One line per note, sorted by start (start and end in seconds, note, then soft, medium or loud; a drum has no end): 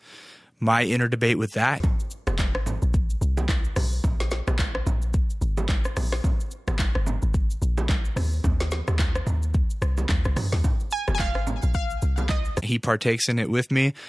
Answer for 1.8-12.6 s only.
1.83 kick loud
1.83 low conga medium
1.83 shaker medium
2.00 shaker soft
2.11 shaker medium
2.27 2.56 F1 loud
2.27 cross-stick medium
2.27 low bongo medium
2.27 shaker soft
2.39 kick loud
2.39 clap loud
2.39 high bongo medium
2.39 shaker medium
2.55 2.78 G#1 loud
2.55 cross-stick loud
2.66 low conga medium
2.66 shaker medium
2.82 3.16 A#1 loud
2.82 shaker medium
2.94 kick loud
2.94 shaker medium
3.10 shaker medium
3.21 3.69 C2 medium
3.21 shaker loud
3.37 high bongo medium
3.37 low bongo medium
3.37 shaker soft
3.49 kick loud
3.49 clap loud
3.49 high bongo medium
3.49 shaker medium
3.64 shaker medium
3.76 4.00 B1 loud
3.76 cross-stick loud
3.76 open hi-hat medium
3.76 low bongo medium
3.76 low conga medium
3.76 shaker loud
3.92 shaker medium
4.04 4.41 A#1 loud
4.04 kick loud
4.04 low conga medium
4.04 shaker medium
4.20 snare medium
4.20 shaker soft
4.31 snare medium
4.31 shaker medium
4.47 4.81 A#1 loud
4.47 cross-stick medium
4.47 low bongo medium
4.47 shaker soft
4.59 kick loud
4.59 clap loud
4.59 high bongo medium
4.59 shaker medium
4.75 cross-stick loud
4.86 5.24 A#1 loud
4.86 low conga medium
4.86 shaker medium
5.02 shaker medium
5.14 kick loud
5.14 shaker medium
5.30 shaker medium
5.41 5.89 G#1 medium
5.41 shaker loud
5.57 high bongo medium
5.57 low bongo medium
5.57 shaker soft
5.68 kick loud
5.68 clap loud
5.68 high bongo medium
5.68 shaker medium
5.85 cross-stick medium
5.85 shaker medium
5.97 6.20 A#1 medium
5.97 cross-stick loud
5.97 open hi-hat medium
5.97 low bongo medium
5.97 low conga medium
5.97 shaker loud
6.12 cross-stick loud
6.12 snare medium
6.12 shaker medium
6.24 kick loud
6.24 low conga medium
6.24 shaker medium
6.40 shaker soft
6.51 shaker medium
6.68 6.91 G#1 loud
6.68 cross-stick medium
6.68 low bongo medium
6.68 shaker soft
6.79 kick loud
6.79 clap loud
6.79 high bongo medium
6.79 shaker medium
6.95 7.19 G1 medium
6.95 cross-stick loud
7.06 low conga medium
7.06 shaker medium
7.22 7.56 G#1 loud
7.22 shaker medium
7.34 kick loud
7.34 shaker medium
7.50 shaker medium
7.62 8.09 A#1 medium
7.62 shaker medium
7.78 high bongo medium
7.78 low bongo medium
7.78 shaker soft
7.89 kick loud
7.89 clap loud
7.89 high bongo medium
7.89 shaker medium
8.05 shaker medium
8.16 8.40 D#2 loud
8.16 cross-stick loud
8.16 open hi-hat medium
8.16 low bongo medium
8.16 low conga medium
8.16 shaker loud
8.33 shaker medium
8.44 8.82 D#2 loud
8.44 kick loud
8.44 low conga medium
8.44 shaker medium
8.60 snare medium
8.60 shaker medium
8.71 snare medium
8.71 low bongo medium
8.71 shaker medium
8.88 9.21 D#2 medium
8.88 cross-stick medium
8.88 low bongo medium
8.88 shaker soft
8.99 kick loud
8.99 clap loud
8.99 high bongo medium
8.99 shaker medium
9.15 cross-stick loud
9.15 shaker medium
9.27 9.64 D#2 loud
9.27 low conga medium
9.27 shaker medium
9.42 shaker medium
9.54 kick loud
9.54 shaker medium
9.70 shaker medium
9.82 10.05 C2 medium
9.82 cross-stick medium
9.82 shaker loud
9.97 high bongo medium
9.97 low bongo medium
9.97 shaker soft
10.09 10.23 D#2 medium
10.09 kick loud
10.09 clap loud
10.09 high bongo medium
10.09 shaker medium
10.25 10.35 C2 loud
10.25 cross-stick medium
10.25 shaker medium
10.36 cross-stick loud
10.36 mid tom loud
10.36 open hi-hat medium
10.36 low bongo medium
10.36 low conga medium
10.36 shaker loud
10.52 10.63 D#2 medium
10.52 snare medium
10.52 high bongo medium
10.52 shaker medium
10.64 kick loud
10.64 low conga medium
10.64 shaker medium
10.80 shaker medium
10.91 11.13 G#5 loud
10.91 shaker medium
11.08 11.37 F1 loud
11.08 cross-stick medium
11.08 low bongo medium
11.08 shaker soft
11.15 11.20 G#5 medium
11.19 11.74 F5 loud
11.19 kick loud
11.19 clap loud
11.19 high bongo medium
11.19 shaker medium
11.35 11.59 G#1 loud
11.35 cross-stick loud
11.47 low conga medium
11.47 shaker medium
11.62 11.97 A#1 medium
11.62 shaker medium
11.74 12.26 F5 loud
11.74 kick loud
11.74 shaker medium
11.90 shaker medium
12.02 12.49 C2 medium
12.02 shaker loud
12.18 high bongo medium
12.18 low bongo medium
12.18 shaker soft
12.29 12.62 D#5 medium
12.29 kick loud
12.29 clap loud
12.29 high bongo medium
12.29 shaker medium
12.45 shaker medium
12.57 12.62 B1 medium
12.57 cross-stick loud
12.57 open hi-hat medium
12.57 low bongo medium
12.57 low conga medium
12.57 shaker loud